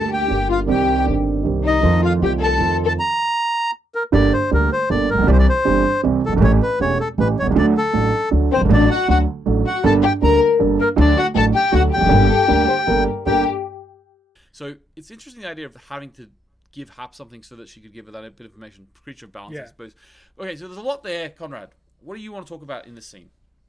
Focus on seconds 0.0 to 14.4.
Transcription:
Already playing: grand piano D2 D3 G3 A#3 G4, upright bass D2, bandoneon A5
0.11 violin section G4, bandoneon G5
0.28 grand piano G1 G2 D3 G3 A#3, upright bass G1
0.32 grand piano G4
0.50 violin section F4, bandoneon F5
0.66 grand piano C2 C3 D#3 G3 C4, upright bass C2, violin section G4
0.70 grand piano G4, bandoneon G5
1.04 grand piano G1 G2 D#3 G3 C4, upright bass G1
1.08 grand piano G4
1.42 grand piano C2 C3 D#3 G3 C4, upright bass C2
1.46 grand piano G4
1.64 violin section D#4, bandoneon D#5
1.81 grand piano F2 D#3 F3 A3 C4, upright bass F2
1.85 grand piano F4
2.02 violin section F4, bandoneon F5
2.19 grand piano C2 C3 D#3 A3 C4, upright bass C2, violin section G4
2.23 grand piano F4, bandoneon G5
2.40 violin section A4, bandoneon A5
2.57 grand piano F2 D#3 F3 A3 C4, upright bass F2
2.61 grand piano F4
2.85 violin section A4, bandoneon A5
2.99 bandoneon A#5
3.95 bandoneon A#4
4.12 grand piano G1 G2 D3 G3 A#3 G4, upright bass G1, bandoneon D5
4.33 bandoneon C5
4.51 grand piano D2 D3 G3 A#3 G4, upright bass D2, bandoneon A#4
4.72 bandoneon C5
4.90 upright bass G1, grand piano G1 G2 D3 G3 A#3 G4, bandoneon D5
5.10 grand piano A1, bandoneon A#4
5.14 upright bass A1, grand piano A#1
5.19 upright bass A#1, grand piano B1
5.24 upright bass B1, grand piano C2 C3 E3 G3 C4 G4
5.28 upright bass C2, bandoneon D5
5.32 bandoneon C5
5.39 bandoneon D5
5.49 bandoneon C5
5.65 grand piano G1 G2 E3 G3 C4 G4, upright bass G1
6.03 grand piano C2 C3 E3 G3 C4 G4, upright bass C2
6.26 grand piano F#1, upright bass F#1, bandoneon A4
6.32 grand piano G1, upright bass G1
6.37 grand piano G#1, upright bass G#1
6.41 grand piano A1 A2 E3 A3 C#4 G4, upright bass A1, bandoneon C#5
6.62 bandoneon B4
6.80 upright bass E1, grand piano E1 E2 E3 A3 C#4 G4, bandoneon C#5
7.00 bandoneon A4
7.18 upright bass A1, grand piano A1 A2 E3 A3 C#4 G4, bandoneon B4
7.39 upright bass B1, grand piano B1, bandoneon C#5
7.46 grand piano C2, upright bass C2
7.50 grand piano C#2, upright bass C#2
7.55 grand piano D2 D3 F#3 A3 D4 A4, upright bass D2, bandoneon D5
7.77 bandoneon A4
7.93 grand piano A1 A2 F#3 A3 D4 A4, upright bass A1
8.31 grand piano D2 D3 F#3 A3 D4 A4, upright bass D2
8.52 grand piano F#1, violin section C4, bandoneon C5
8.56 upright bass F#1, grand piano G1
8.61 upright bass G1, grand piano G#1
8.66 upright bass G#1, grand piano A1 A2 F#3 A3 D4 A4
8.71 upright bass A1, violin section D4, bandoneon D5
8.90 violin section F#4, bandoneon F#5
9.08 grand piano D2 D3 F#3 A3 D4 A4, upright bass D2, violin section F#4, bandoneon F#5
9.46 grand piano A1 A2 F#3 A3 D4 A4, upright bass A1
9.65 violin section F#4, bandoneon F#5
9.84 grand piano G1 G2 G3 A#3 D4 A4, upright bass G1, violin section A4, bandoneon A5
10.02 violin section G4, bandoneon G5
10.22 grand piano D2 D3 G3 A#3 D4 A4, upright bass D2, violin section A#4, bandoneon A#5
10.59 grand piano G1 G2 G3 A#3 D4 A4, upright bass G1
10.79 violin section A#3, bandoneon A#4
10.96 grand piano D2 D3 F#3 A3 D4 A4, upright bass D2, violin section D4
11.00 bandoneon D5
11.17 violin section F#4, bandoneon F#5
11.34 grand piano A1 A2 F#3 A3 D4 A4, upright bass A1, violin section A4, bandoneon A5
11.54 violin section G4, bandoneon G5
11.72 grand piano D2 D3 F#3 A3 D4 A4, upright bass D2, violin section F#4, bandoneon F#5
11.92 violin section G4, bandoneon G5
11.96 upright bass E1, grand piano E2
12.01 upright bass F1, grand piano F2
12.05 upright bass F#1, grand piano F#2 G2 G3
12.09 grand piano G1 A#3 D4 A4, upright bass G1
12.30 hollow-body jazz guitar A4
12.48 grand piano D2 D3 G3 A#3 D4 A4, upright bass D2, hollow-body jazz guitar A#4
12.68 hollow-body jazz guitar C5
12.87 grand piano G1 G2 G3 A#3 D4 A4, upright bass G1, hollow-body jazz guitar A#4
13.26 upright bass G1, grand piano G2 A#3 G4 A4, violin section G4, hollow-body jazz guitar A#4, bandoneon G5

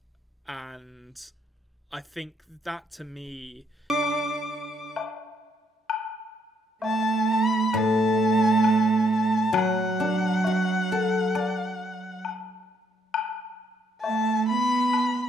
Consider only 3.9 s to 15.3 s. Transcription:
Already playing: guzheng D3, cello D4, erhu D6
4.03 high woodblock
4.96 high woodblock, low woodblock
5.90 high woodblock
6.82 cello A3, erhu A5, low woodblock
7.32 erhu B5
7.73 guzheng A2, cello A3, high woodblock
7.77 erhu A5
8.64 high woodblock
9.12 erhu A5
9.53 guzheng F#3, cello F#3, high woodblock
9.57 erhu F#5
10.00 guzheng D4
10.44 guzheng F#4, low woodblock
10.92 guzheng A4
11.35 guzheng D5, high woodblock
12.25 high woodblock
13.14 high woodblock
14.02 cello A3, erhu A5, low woodblock
14.48 cello B3, erhu B5
14.93 high woodblock

